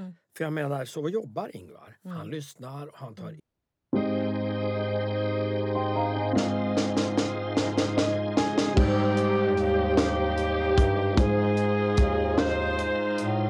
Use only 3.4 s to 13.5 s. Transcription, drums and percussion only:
6.37 snare soft
6.77 snare soft
6.97 snare soft
7.17 snare medium
7.57 snare medium
7.77 snare medium
7.98 snare medium
8.37 snare medium
8.58 snare medium
8.77 kick medium
8.77 crash medium
9.17 closed hi-hat soft
9.57 closed hi-hat medium
9.97 snare medium
9.97 closed hi-hat medium
10.38 closed hi-hat soft
10.78 kick medium
10.78 closed hi-hat medium
11.18 kick medium
11.18 closed hi-hat medium
11.57 closed hi-hat soft
11.97 kick medium
11.97 closed hi-hat medium
12.38 snare medium
12.38 closed hi-hat medium
12.79 closed hi-hat soft
13.18 closed hi-hat soft

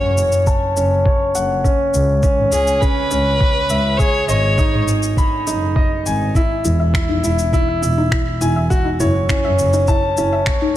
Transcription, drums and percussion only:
0.18 shaker medium
0.32 shaker soft
0.47 kick loud
0.47 shaker soft
0.77 shaker medium
1.06 kick loud
1.35 shaker medium
1.64 kick loud
1.64 shaker soft
1.94 shaker medium
2.23 kick loud
2.23 shaker soft
2.52 shaker medium
2.67 shaker soft
2.82 kick loud
2.82 shaker soft
3.11 shaker medium
3.41 kick loud
3.70 shaker medium
3.99 kick medium
3.99 shaker soft
4.29 shaker medium
4.58 kick loud
4.58 shaker soft
4.88 shaker medium
5.03 shaker soft
5.17 kick loud
5.17 shaker soft
5.47 shaker medium
5.76 kick loud
6.06 shaker medium
6.35 kick loud
6.35 shaker soft
6.65 shaker medium
6.94 finger snap medium
6.94 kick loud
6.94 shaker soft
7.24 shaker medium
7.39 shaker soft
7.53 kick medium
7.53 shaker soft
7.83 shaker medium
8.12 finger snap medium
8.12 kick loud
8.42 shaker medium
8.71 kick loud
8.71 shaker soft
9.00 shaker medium
9.29 finger snap medium
9.29 kick loud
9.29 shaker soft
9.59 shaker medium
9.73 shaker soft
9.88 kick loud
9.88 shaker soft
10.17 shaker medium
10.46 finger snap medium
10.46 kick loud

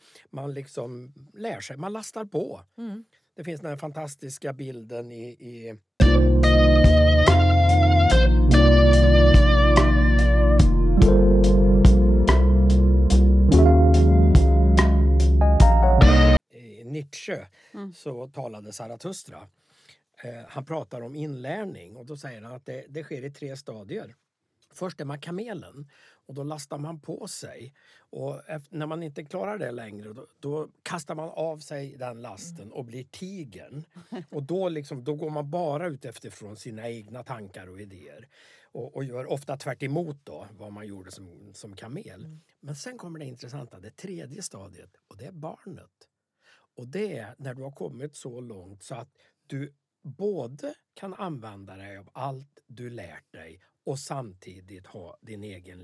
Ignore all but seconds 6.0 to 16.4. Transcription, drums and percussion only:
6.01 kick medium
6.01 closed hi-hat medium
6.43 closed hi-hat soft
6.84 kick medium
6.84 closed hi-hat medium
7.26 cross-stick loud
7.26 closed hi-hat medium
7.69 closed hi-hat soft
8.10 closed hi-hat medium
8.51 closed hi-hat medium
8.93 closed hi-hat soft
9.34 kick medium
9.34 closed hi-hat medium
9.76 cross-stick loud
9.76 closed hi-hat medium
10.19 closed hi-hat soft
10.59 kick medium
10.59 closed hi-hat medium
11.02 kick medium
11.02 closed hi-hat medium
11.44 closed hi-hat soft
11.85 kick medium
11.85 closed hi-hat medium
12.28 cross-stick medium
12.28 closed hi-hat medium
12.70 closed hi-hat soft
13.10 closed hi-hat medium
13.52 closed hi-hat medium
13.94 closed hi-hat soft
14.35 kick medium
14.35 closed hi-hat medium
14.77 cross-stick loud
14.77 closed hi-hat medium
15.20 closed hi-hat soft
15.60 kick medium
15.60 closed hi-hat medium
16.02 kick medium
16.02 crash loud

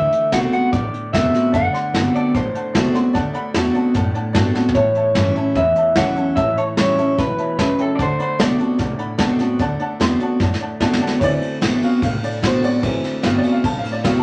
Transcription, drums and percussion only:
0.12 closed hi-hat medium
0.32 snare loud
0.32 closed hi-hat medium
0.53 closed hi-hat medium
0.73 kick loud
0.73 closed hi-hat medium
0.94 closed hi-hat medium
1.14 kick medium
1.14 snare loud
1.14 closed hi-hat medium
1.34 snare soft
1.34 closed hi-hat medium
1.54 kick loud
1.54 closed hi-hat medium
1.75 snare soft
1.75 closed hi-hat medium
1.94 snare loud
1.94 closed hi-hat medium
2.15 closed hi-hat medium
2.35 kick loud
2.35 closed hi-hat medium
2.55 closed hi-hat medium
2.75 kick medium
2.75 snare loud
2.75 closed hi-hat medium
2.95 snare soft
2.95 closed hi-hat medium
3.14 kick loud
3.14 snare soft
3.14 closed hi-hat medium
3.34 closed hi-hat medium
3.54 snare loud
3.54 closed hi-hat medium
3.75 closed hi-hat medium
3.94 kick loud
3.94 snare soft
3.94 closed hi-hat medium
4.15 closed hi-hat medium
4.35 kick medium
4.35 snare loud
4.35 closed hi-hat medium
4.55 snare medium
4.69 floor tom medium
4.74 kick loud
4.74 closed hi-hat medium
4.95 closed hi-hat medium
5.15 snare loud
5.15 closed hi-hat medium
5.36 closed hi-hat medium
5.55 kick loud
5.55 closed hi-hat medium
5.76 closed hi-hat medium
5.96 kick medium
5.96 snare loud
5.96 closed hi-hat medium
6.16 closed hi-hat medium
6.37 kick loud
6.37 closed hi-hat medium
6.57 closed hi-hat medium
6.77 snare loud
6.77 closed hi-hat medium
6.98 closed hi-hat medium
7.18 kick loud
7.18 snare soft
7.18 closed hi-hat medium
7.38 closed hi-hat medium
7.59 kick medium
7.59 snare loud
7.59 closed hi-hat medium
7.79 closed hi-hat medium
7.99 kick loud
7.99 snare soft
7.99 closed hi-hat medium
8.20 closed hi-hat medium
8.40 snare loud
8.40 closed hi-hat medium
8.60 closed hi-hat medium
8.79 kick loud
8.79 snare soft
8.79 closed hi-hat medium
8.99 closed hi-hat medium
9.18 kick medium
9.18 snare loud
9.18 closed hi-hat medium
9.39 snare soft
9.39 closed hi-hat medium
9.59 kick loud
9.59 closed hi-hat medium
9.80 closed hi-hat medium
10.01 snare loud
10.01 closed hi-hat medium
10.20 closed hi-hat medium
10.40 kick loud
10.40 snare medium
10.54 snare medium
10.80 kick medium
10.80 snare medium
10.93 snare loud
11.07 snare medium
11.21 kick loud
11.21 snare soft
11.21 ride medium
11.42 ride medium
11.62 snare loud
11.62 ride medium
11.83 ride medium
12.02 kick loud
12.02 ride medium
12.24 ride medium
12.43 kick medium
12.43 snare loud
12.43 ride medium
12.64 ride medium
12.83 kick loud
12.83 ride medium
13.04 snare soft
13.04 ride medium
13.23 snare loud
13.23 ride medium
13.43 ride medium
13.64 kick loud
13.64 ride medium
13.85 ride medium
14.04 kick medium
14.04 snare loud
14.04 ride medium

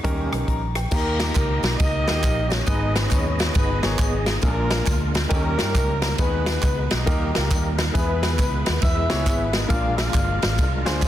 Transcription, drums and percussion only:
0.04 kick loud
0.04 closed hi-hat medium
0.33 cross-stick medium
0.33 closed hi-hat medium
0.48 kick medium
0.48 closed hi-hat medium
0.75 cross-stick medium
0.75 closed hi-hat medium
0.91 kick loud
0.91 crash loud
0.91 tambourine medium
1.20 snare loud
1.20 ride medium
1.20 tambourine medium
1.35 kick medium
1.35 clap medium
1.35 ride medium
1.35 tambourine medium
1.63 snare loud
1.63 ride medium
1.63 tambourine medium
1.80 kick loud
1.80 ride medium
1.80 tambourine medium
2.08 snare loud
2.08 ride medium
2.08 tambourine soft
2.23 kick medium
2.23 clap medium
2.23 ride medium
2.23 tambourine loud
2.50 snare loud
2.50 ride medium
2.50 tambourine medium
2.66 kick loud
2.66 ride medium
2.66 tambourine medium
2.95 snare loud
2.95 ride medium
2.95 tambourine medium
3.11 kick medium
3.11 clap medium
3.11 ride medium
3.11 tambourine medium
3.39 snare loud
3.39 ride medium
3.39 tambourine soft
3.54 kick loud
3.54 ride medium
3.54 tambourine medium
3.83 snare loud
3.83 ride medium
3.83 tambourine medium
3.99 kick medium
3.99 clap loud
3.99 ride medium
3.99 tambourine medium
4.26 snare loud
4.26 ride medium
4.26 tambourine medium
4.42 kick loud
4.42 ride medium
4.42 tambourine medium
4.71 snare loud
4.71 ride medium
4.71 tambourine medium
4.86 kick loud
4.86 clap medium
4.86 ride medium
4.86 tambourine medium
5.14 snare loud
5.14 ride medium
5.14 tambourine medium
5.30 kick loud
5.30 ride medium
5.30 tambourine medium
5.59 snare medium
5.59 ride medium
5.59 tambourine medium
5.75 kick medium
5.75 clap loud
5.75 ride medium
5.75 tambourine loud
6.02 snare loud
6.02 ride medium
6.02 tambourine medium
6.18 kick loud
6.18 ride medium
6.18 tambourine medium
6.46 snare loud
6.46 ride medium
6.46 tambourine medium
6.62 kick loud
6.62 clap medium
6.62 ride medium
6.62 tambourine medium
6.91 snare loud
6.91 ride medium
6.91 tambourine medium
7.07 kick loud
7.07 ride medium
7.07 tambourine medium
7.35 snare loud
7.35 ride medium
7.35 tambourine medium
7.51 kick medium
7.51 clap loud
7.51 ride medium
7.51 tambourine medium
7.78 snare loud
7.78 ride medium
7.78 tambourine medium
7.95 kick loud
7.95 ride medium
7.95 tambourine medium
8.23 snare loud
8.23 ride medium
8.23 tambourine medium
8.39 kick medium
8.39 clap medium
8.39 ride medium
8.39 tambourine medium
8.66 snare loud
8.66 ride medium
8.66 tambourine soft
8.82 kick loud
8.82 ride medium
8.82 tambourine medium
9.10 snare loud
9.10 ride soft
9.10 tambourine medium
9.26 kick medium
9.26 clap medium
9.26 ride medium
9.26 tambourine loud
9.53 snare loud
9.53 ride medium
9.53 tambourine medium
9.70 kick loud
9.70 ride medium
9.70 tambourine medium
9.98 snare loud
9.98 ride medium
9.98 tambourine soft
10.14 kick medium
10.14 clap medium
10.14 ride medium
10.14 tambourine medium
10.42 snare loud
10.42 ride medium
10.42 tambourine medium
10.58 kick loud
10.58 ride medium
10.58 tambourine medium
10.86 snare loud
10.86 ride medium
10.86 tambourine medium
11.02 kick medium
11.02 clap loud
11.02 ride medium
11.02 tambourine loud

